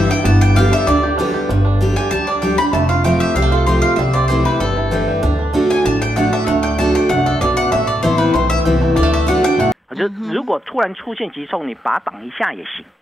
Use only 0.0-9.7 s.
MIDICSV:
0, 0, Header, 1, 5, 480
1, 0, Start_track
1, 0, Key_signature, 1, "major"
1, 0, Tempo, 311365
1, 385, Time_signature, 4, 2, 24, 8
1, 14986, End_track
2, 0, Start_track
2, 0, Title_t, "Mandolin"
2, 0, Program_c, 0, 25
2, 0, Note_on_c, 0, 76, 91
2, 155, Note_off_c, 0, 76, 0
2, 166, Note_on_c, 0, 79, 100
2, 383, Note_off_c, 0, 79, 0
2, 390, Note_on_c, 0, 81, 107
2, 630, Note_off_c, 0, 81, 0
2, 637, Note_on_c, 0, 79, 101
2, 858, Note_off_c, 0, 79, 0
2, 868, Note_on_c, 0, 77, 100
2, 1110, Note_off_c, 0, 77, 0
2, 1124, Note_on_c, 0, 76, 110
2, 1341, Note_off_c, 0, 76, 0
2, 1344, Note_on_c, 0, 74, 91
2, 2129, Note_off_c, 0, 74, 0
2, 3026, Note_on_c, 0, 80, 94
2, 3244, Note_off_c, 0, 80, 0
2, 3250, Note_on_c, 0, 81, 102
2, 3500, Note_off_c, 0, 81, 0
2, 3501, Note_on_c, 0, 74, 70
2, 3729, Note_off_c, 0, 74, 0
2, 3729, Note_on_c, 0, 79, 68
2, 3971, Note_off_c, 0, 79, 0
2, 3977, Note_on_c, 0, 83, 102
2, 4204, Note_off_c, 0, 83, 0
2, 4210, Note_on_c, 0, 81, 75
2, 4448, Note_off_c, 0, 81, 0
2, 4454, Note_on_c, 0, 77, 83
2, 4685, Note_off_c, 0, 77, 0
2, 4693, Note_on_c, 0, 79, 89
2, 4929, Note_off_c, 0, 79, 0
2, 4935, Note_on_c, 0, 76, 99
2, 5165, Note_off_c, 0, 76, 0
2, 5175, Note_on_c, 0, 77, 93
2, 5422, Note_off_c, 0, 77, 0
2, 5429, Note_on_c, 0, 69, 66
2, 5643, Note_off_c, 0, 69, 0
2, 5649, Note_on_c, 0, 72, 84
2, 5885, Note_on_c, 0, 77, 98
2, 5899, Note_off_c, 0, 72, 0
2, 6100, Note_off_c, 0, 77, 0
2, 6106, Note_on_c, 0, 76, 74
2, 6367, Note_off_c, 0, 76, 0
2, 6375, Note_on_c, 0, 74, 90
2, 6592, Note_off_c, 0, 74, 0
2, 6598, Note_on_c, 0, 72, 85
2, 6853, Note_off_c, 0, 72, 0
2, 6863, Note_on_c, 0, 71, 80
2, 7089, Note_off_c, 0, 71, 0
2, 7096, Note_on_c, 0, 69, 79
2, 7778, Note_off_c, 0, 69, 0
2, 8793, Note_on_c, 0, 80, 97
2, 9014, Note_off_c, 0, 80, 0
2, 9028, Note_on_c, 0, 81, 95
2, 9269, Note_off_c, 0, 81, 0
2, 9275, Note_on_c, 0, 79, 94
2, 9491, Note_off_c, 0, 79, 0
2, 9497, Note_on_c, 0, 78, 75
2, 9743, Note_off_c, 0, 78, 0
2, 9754, Note_on_c, 0, 76, 88
2, 9962, Note_off_c, 0, 76, 0
2, 9968, Note_on_c, 0, 78, 74
2, 10213, Note_off_c, 0, 78, 0
2, 10219, Note_on_c, 0, 79, 96
2, 10447, Note_off_c, 0, 79, 0
2, 10461, Note_on_c, 0, 81, 95
2, 10705, Note_off_c, 0, 81, 0
2, 10716, Note_on_c, 0, 79, 92
2, 10929, Note_off_c, 0, 79, 0
2, 10935, Note_on_c, 0, 78, 89
2, 11183, Note_off_c, 0, 78, 0
2, 11195, Note_on_c, 0, 69, 81
2, 11416, Note_off_c, 0, 69, 0
2, 11425, Note_on_c, 0, 74, 89
2, 11666, Note_on_c, 0, 78, 111
2, 11668, Note_off_c, 0, 74, 0
2, 11892, Note_off_c, 0, 78, 0
2, 11899, Note_on_c, 0, 76, 89
2, 12138, Note_on_c, 0, 74, 86
2, 12145, Note_off_c, 0, 76, 0
2, 12367, Note_off_c, 0, 74, 0
2, 12373, Note_on_c, 0, 72, 88
2, 12605, Note_off_c, 0, 72, 0
2, 12611, Note_on_c, 0, 71, 91
2, 12844, Note_off_c, 0, 71, 0
2, 12852, Note_on_c, 0, 72, 76
2, 13098, Note_on_c, 0, 76, 111
2, 13102, Note_off_c, 0, 72, 0
2, 13240, Note_off_c, 0, 76, 0
2, 13819, Note_on_c, 0, 74, 84
2, 14066, Note_off_c, 0, 74, 0
2, 14084, Note_on_c, 0, 76, 89
2, 14301, Note_off_c, 0, 76, 0
2, 14307, Note_on_c, 0, 78, 95
2, 14550, Note_off_c, 0, 78, 0
2, 14557, Note_on_c, 0, 79, 117
2, 14778, Note_off_c, 0, 79, 0
2, 14797, Note_on_c, 0, 78, 82
2, 14986, Note_off_c, 0, 78, 0
2, 14986, End_track
3, 0, Start_track
3, 0, Title_t, "Five-string banjo"
3, 0, Program_c, 1, 105
3, 0, Note_on_c, 1, 62, 74
3, 0, Note_on_c, 1, 67, 63
3, 147, Note_on_c, 1, 55, 61
3, 374, Note_on_c, 1, 59, 70
3, 844, Note_off_c, 1, 67, 0
3, 851, Note_on_c, 1, 67, 59
3, 1060, Note_off_c, 1, 59, 0
3, 1099, Note_off_c, 1, 62, 0
3, 1106, Note_on_c, 1, 62, 63
3, 1334, Note_off_c, 1, 55, 0
3, 1340, Note_on_c, 1, 55, 71
3, 1538, Note_off_c, 1, 67, 0
3, 1592, Note_on_c, 1, 67, 60
3, 1773, Note_off_c, 1, 62, 0
3, 1814, Note_on_c, 1, 62, 59
3, 2022, Note_off_c, 1, 55, 0
3, 2050, Note_off_c, 1, 67, 0
3, 2069, Note_on_c, 1, 67, 60
3, 2298, Note_off_c, 1, 62, 0
3, 2300, Note_off_c, 1, 67, 0
3, 2303, Note_on_c, 1, 55, 73
3, 2539, Note_on_c, 1, 62, 58
3, 2765, Note_off_c, 1, 55, 0
3, 2784, Note_on_c, 1, 55, 54
3, 3035, Note_on_c, 1, 67, 57
3, 3209, Note_off_c, 1, 62, 0
3, 3234, Note_off_c, 1, 55, 0
3, 3253, Note_on_c, 1, 55, 67
3, 3511, Note_on_c, 1, 62, 60
3, 3697, Note_off_c, 1, 67, 0
3, 3734, Note_on_c, 1, 67, 56
3, 3938, Note_off_c, 1, 55, 0
3, 3962, Note_off_c, 1, 62, 0
3, 3980, Note_on_c, 1, 62, 55
3, 4211, Note_on_c, 1, 57, 76
3, 4215, Note_off_c, 1, 62, 0
3, 4218, Note_off_c, 1, 67, 0
3, 4464, Note_on_c, 1, 65, 62
3, 4689, Note_off_c, 1, 57, 0
3, 4695, Note_on_c, 1, 57, 55
3, 4938, Note_on_c, 1, 67, 59
3, 5131, Note_off_c, 1, 65, 0
3, 5160, Note_off_c, 1, 57, 0
3, 5166, Note_on_c, 1, 55, 71
3, 5275, Note_off_c, 1, 55, 0
3, 5275, Note_on_c, 1, 57, 68
3, 5424, Note_on_c, 1, 65, 63
3, 5608, Note_off_c, 1, 67, 0
3, 5657, Note_off_c, 1, 57, 0
3, 5662, Note_on_c, 1, 67, 56
3, 5885, Note_off_c, 1, 65, 0
3, 5903, Note_on_c, 1, 65, 59
3, 6136, Note_off_c, 1, 65, 0
3, 6141, Note_off_c, 1, 67, 0
3, 6150, Note_on_c, 1, 55, 80
3, 6399, Note_on_c, 1, 60, 65
3, 6628, Note_on_c, 1, 64, 55
3, 6826, Note_off_c, 1, 55, 0
3, 6870, Note_on_c, 1, 67, 59
3, 7058, Note_off_c, 1, 60, 0
3, 7102, Note_on_c, 1, 55, 66
3, 7305, Note_off_c, 1, 64, 0
3, 7348, Note_on_c, 1, 64, 60
3, 7534, Note_off_c, 1, 67, 0
3, 7581, Note_on_c, 1, 67, 57
3, 7782, Note_off_c, 1, 55, 0
3, 7830, Note_on_c, 1, 55, 59
3, 8012, Note_off_c, 1, 64, 0
3, 8058, Note_on_c, 1, 62, 66
3, 8059, Note_off_c, 1, 55, 0
3, 8060, Note_off_c, 1, 67, 0
3, 8308, Note_off_c, 1, 62, 0
3, 8308, Note_on_c, 1, 62, 58
3, 8520, Note_off_c, 1, 62, 0
3, 8538, Note_on_c, 1, 62, 58
3, 8778, Note_off_c, 1, 62, 0
3, 8797, Note_on_c, 1, 62, 59
3, 9007, Note_off_c, 1, 62, 0
3, 9025, Note_on_c, 1, 62, 66
3, 9254, Note_off_c, 1, 62, 0
3, 9273, Note_on_c, 1, 62, 59
3, 9507, Note_on_c, 1, 57, 67
3, 9739, Note_off_c, 1, 62, 0
3, 9757, Note_on_c, 1, 62, 61
3, 9972, Note_off_c, 1, 57, 0
3, 9978, Note_on_c, 1, 57, 75
3, 10208, Note_off_c, 1, 62, 0
3, 10227, Note_on_c, 1, 62, 60
3, 10446, Note_off_c, 1, 62, 0
3, 10464, Note_on_c, 1, 62, 56
3, 10694, Note_off_c, 1, 62, 0
3, 10713, Note_on_c, 1, 62, 54
3, 10930, Note_off_c, 1, 57, 0
3, 10936, Note_on_c, 1, 57, 65
3, 11172, Note_off_c, 1, 62, 0
3, 11190, Note_on_c, 1, 62, 57
3, 11404, Note_off_c, 1, 62, 0
3, 11422, Note_on_c, 1, 62, 59
3, 11671, Note_off_c, 1, 57, 0
3, 11678, Note_on_c, 1, 57, 56
3, 11889, Note_off_c, 1, 57, 0
3, 11895, Note_on_c, 1, 57, 78
3, 11903, Note_off_c, 1, 62, 0
3, 12386, Note_on_c, 1, 64, 58
3, 12632, Note_on_c, 1, 67, 63
3, 12678, Note_off_c, 1, 57, 0
3, 12868, Note_on_c, 1, 57, 68
3, 13066, Note_off_c, 1, 64, 0
3, 13116, Note_on_c, 1, 64, 61
3, 13296, Note_off_c, 1, 67, 0
3, 13338, Note_on_c, 1, 67, 55
3, 13547, Note_off_c, 1, 57, 0
3, 13588, Note_on_c, 1, 57, 60
3, 13779, Note_off_c, 1, 64, 0
3, 13806, Note_off_c, 1, 57, 0
3, 13812, Note_on_c, 1, 55, 78
3, 13821, Note_off_c, 1, 67, 0
3, 13919, Note_off_c, 1, 55, 0
3, 13919, Note_on_c, 1, 57, 77
3, 14071, Note_on_c, 1, 62, 64
3, 14287, Note_off_c, 1, 62, 0
3, 14301, Note_off_c, 1, 57, 0
3, 14306, Note_on_c, 1, 62, 59
3, 14540, Note_off_c, 1, 62, 0
3, 14558, Note_on_c, 1, 62, 58
3, 14783, Note_on_c, 1, 57, 69
3, 14986, Note_off_c, 1, 57, 0
3, 14986, Note_off_c, 1, 62, 0
3, 14986, End_track
4, 0, Start_track
4, 0, Title_t, "Steel-string acoustic guitar"
4, 0, Program_c, 2, 25
4, 0, Note_on_c, 2, 43, 96
4, 151, Note_on_c, 2, 64, 67
4, 187, Note_on_c, 2, 62, 55
4, 337, Note_off_c, 2, 43, 0
4, 374, Note_off_c, 2, 64, 0
4, 392, Note_off_c, 2, 62, 0
4, 395, Note_on_c, 2, 43, 99
4, 868, Note_on_c, 2, 50, 93
4, 881, Note_on_c, 2, 55, 94
4, 892, Note_on_c, 2, 59, 92
4, 901, Note_on_c, 2, 67, 111
4, 1303, Note_off_c, 2, 43, 0
4, 1323, Note_off_c, 2, 50, 0
4, 1330, Note_off_c, 2, 55, 0
4, 1335, Note_off_c, 2, 59, 0
4, 1339, Note_off_c, 2, 67, 0
4, 1360, Note_on_c, 2, 50, 96
4, 1810, Note_off_c, 2, 50, 0
4, 1828, Note_on_c, 2, 50, 95
4, 1841, Note_on_c, 2, 55, 91
4, 1850, Note_on_c, 2, 59, 109
4, 1859, Note_on_c, 2, 67, 111
4, 2283, Note_off_c, 2, 50, 0
4, 2289, Note_off_c, 2, 55, 0
4, 2293, Note_off_c, 2, 59, 0
4, 2298, Note_off_c, 2, 67, 0
4, 2319, Note_on_c, 2, 43, 96
4, 2784, Note_on_c, 2, 50, 85
4, 2798, Note_on_c, 2, 55, 91
4, 2808, Note_on_c, 2, 62, 96
4, 2814, Note_on_c, 2, 67, 96
4, 3225, Note_off_c, 2, 43, 0
4, 3240, Note_off_c, 2, 50, 0
4, 3247, Note_off_c, 2, 55, 0
4, 3252, Note_off_c, 2, 62, 0
4, 3255, Note_off_c, 2, 67, 0
4, 3272, Note_on_c, 2, 50, 84
4, 3711, Note_off_c, 2, 50, 0
4, 3730, Note_on_c, 2, 50, 84
4, 3743, Note_on_c, 2, 55, 90
4, 3752, Note_on_c, 2, 62, 93
4, 3766, Note_on_c, 2, 67, 90
4, 3977, Note_off_c, 2, 50, 0
4, 3977, Note_off_c, 2, 67, 0
4, 3984, Note_off_c, 2, 55, 0
4, 3988, Note_off_c, 2, 62, 0
4, 3995, Note_on_c, 2, 67, 63
4, 4026, Note_on_c, 2, 62, 48
4, 4213, Note_off_c, 2, 67, 0
4, 4228, Note_off_c, 2, 62, 0
4, 4232, Note_on_c, 2, 41, 92
4, 4701, Note_on_c, 2, 53, 93
4, 4714, Note_on_c, 2, 57, 86
4, 4722, Note_on_c, 2, 60, 98
4, 4735, Note_on_c, 2, 65, 94
4, 5140, Note_off_c, 2, 41, 0
4, 5158, Note_off_c, 2, 53, 0
4, 5165, Note_off_c, 2, 57, 0
4, 5168, Note_off_c, 2, 60, 0
4, 5175, Note_off_c, 2, 65, 0
4, 5191, Note_on_c, 2, 48, 92
4, 5659, Note_on_c, 2, 53, 89
4, 5669, Note_on_c, 2, 57, 94
4, 5683, Note_on_c, 2, 60, 96
4, 5690, Note_on_c, 2, 65, 99
4, 6100, Note_off_c, 2, 48, 0
4, 6117, Note_off_c, 2, 53, 0
4, 6122, Note_off_c, 2, 57, 0
4, 6129, Note_off_c, 2, 60, 0
4, 6132, Note_off_c, 2, 65, 0
4, 6152, Note_on_c, 2, 48, 89
4, 6620, Note_on_c, 2, 52, 84
4, 6632, Note_on_c, 2, 57, 94
4, 6649, Note_on_c, 2, 60, 86
4, 6656, Note_on_c, 2, 64, 89
4, 7060, Note_off_c, 2, 48, 0
4, 7077, Note_off_c, 2, 52, 0
4, 7083, Note_off_c, 2, 57, 0
4, 7092, Note_off_c, 2, 60, 0
4, 7095, Note_off_c, 2, 64, 0
4, 7102, Note_on_c, 2, 43, 94
4, 7572, Note_on_c, 2, 52, 88
4, 7585, Note_on_c, 2, 57, 90
4, 7603, Note_on_c, 2, 60, 92
4, 7607, Note_on_c, 2, 64, 91
4, 8016, Note_off_c, 2, 43, 0
4, 8033, Note_off_c, 2, 52, 0
4, 8039, Note_off_c, 2, 57, 0
4, 8048, Note_off_c, 2, 60, 0
4, 8051, Note_off_c, 2, 64, 0
4, 8060, Note_on_c, 2, 50, 88
4, 8513, Note_off_c, 2, 50, 0
4, 8532, Note_on_c, 2, 50, 91
4, 8544, Note_on_c, 2, 57, 87
4, 8547, Note_on_c, 2, 62, 90
4, 8559, Note_on_c, 2, 66, 100
4, 8993, Note_off_c, 2, 50, 0
4, 8999, Note_off_c, 2, 57, 0
4, 9001, Note_off_c, 2, 62, 0
4, 9007, Note_off_c, 2, 66, 0
4, 9025, Note_on_c, 2, 45, 89
4, 9505, Note_on_c, 2, 50, 91
4, 9518, Note_on_c, 2, 57, 96
4, 9526, Note_on_c, 2, 62, 92
4, 9536, Note_on_c, 2, 66, 93
4, 9937, Note_off_c, 2, 45, 0
4, 9960, Note_off_c, 2, 50, 0
4, 9967, Note_off_c, 2, 57, 0
4, 9971, Note_off_c, 2, 62, 0
4, 9976, Note_off_c, 2, 66, 0
4, 9987, Note_on_c, 2, 50, 93
4, 10438, Note_off_c, 2, 50, 0
4, 10457, Note_on_c, 2, 50, 85
4, 10473, Note_on_c, 2, 57, 88
4, 10485, Note_on_c, 2, 62, 94
4, 10497, Note_on_c, 2, 66, 100
4, 10916, Note_off_c, 2, 50, 0
4, 10924, Note_off_c, 2, 57, 0
4, 10931, Note_off_c, 2, 62, 0
4, 10937, Note_off_c, 2, 66, 0
4, 10947, Note_on_c, 2, 42, 91
4, 11402, Note_off_c, 2, 42, 0
4, 11437, Note_on_c, 2, 47, 94
4, 11887, Note_off_c, 2, 47, 0
4, 11909, Note_on_c, 2, 45, 95
4, 12373, Note_on_c, 2, 52, 93
4, 12396, Note_on_c, 2, 60, 93
4, 12402, Note_on_c, 2, 59, 94
4, 12415, Note_on_c, 2, 64, 102
4, 12821, Note_off_c, 2, 45, 0
4, 12836, Note_off_c, 2, 52, 0
4, 12847, Note_off_c, 2, 60, 0
4, 12850, Note_off_c, 2, 59, 0
4, 12857, Note_off_c, 2, 64, 0
4, 12880, Note_on_c, 2, 52, 86
4, 13323, Note_off_c, 2, 52, 0
4, 13341, Note_on_c, 2, 52, 97
4, 13355, Note_on_c, 2, 60, 92
4, 13366, Note_on_c, 2, 59, 95
4, 13371, Note_on_c, 2, 64, 96
4, 13800, Note_off_c, 2, 52, 0
4, 13807, Note_off_c, 2, 60, 0
4, 13812, Note_off_c, 2, 59, 0
4, 13815, Note_off_c, 2, 64, 0
4, 13834, Note_on_c, 2, 50, 96
4, 14266, Note_off_c, 2, 50, 0
4, 14285, Note_on_c, 2, 50, 85
4, 14301, Note_on_c, 2, 57, 97
4, 14307, Note_on_c, 2, 62, 108
4, 14320, Note_on_c, 2, 66, 109
4, 14527, Note_off_c, 2, 66, 0
4, 14536, Note_off_c, 2, 50, 0
4, 14544, Note_off_c, 2, 57, 0
4, 14546, Note_on_c, 2, 66, 59
4, 14548, Note_off_c, 2, 62, 0
4, 14582, Note_on_c, 2, 62, 55
4, 14770, Note_off_c, 2, 66, 0
4, 14789, Note_off_c, 2, 62, 0
4, 14795, Note_on_c, 2, 45, 90
4, 14986, Note_off_c, 2, 45, 0
4, 14986, End_track
5, 0, Start_track
5, 0, Title_t, "Upright bass"
5, 0, Program_c, 3, 32
5, 386, Note_on_c, 3, 31, 104
5, 1090, Note_off_c, 3, 31, 0
5, 1342, Note_on_c, 3, 38, 86
5, 2047, Note_off_c, 3, 38, 0
5, 2301, Note_on_c, 3, 31, 92
5, 3006, Note_off_c, 3, 31, 0
5, 3257, Note_on_c, 3, 38, 80
5, 3964, Note_off_c, 3, 38, 0
5, 4211, Note_on_c, 3, 29, 97
5, 4920, Note_off_c, 3, 29, 0
5, 5168, Note_on_c, 3, 36, 86
5, 5878, Note_off_c, 3, 36, 0
5, 6121, Note_on_c, 3, 36, 96
5, 6833, Note_off_c, 3, 36, 0
5, 7093, Note_on_c, 3, 31, 84
5, 7801, Note_off_c, 3, 31, 0
5, 8068, Note_on_c, 3, 38, 96
5, 8770, Note_off_c, 3, 38, 0
5, 9020, Note_on_c, 3, 33, 83
5, 9726, Note_off_c, 3, 33, 0
5, 9983, Note_on_c, 3, 38, 89
5, 10688, Note_off_c, 3, 38, 0
5, 10942, Note_on_c, 3, 36, 82
5, 11350, Note_off_c, 3, 36, 0
5, 11427, Note_on_c, 3, 35, 87
5, 11833, Note_off_c, 3, 35, 0
5, 11900, Note_on_c, 3, 33, 96
5, 12254, Note_off_c, 3, 33, 0
5, 12383, Note_on_c, 3, 33, 90
5, 12791, Note_off_c, 3, 33, 0
5, 12867, Note_on_c, 3, 35, 79
5, 13274, Note_off_c, 3, 35, 0
5, 13351, Note_on_c, 3, 36, 81
5, 13756, Note_off_c, 3, 36, 0
5, 13836, Note_on_c, 3, 38, 97
5, 14537, Note_off_c, 3, 38, 0
5, 14776, Note_on_c, 3, 35, 91
5, 14986, Note_off_c, 3, 35, 0
5, 14986, End_track
0, 0, End_of_file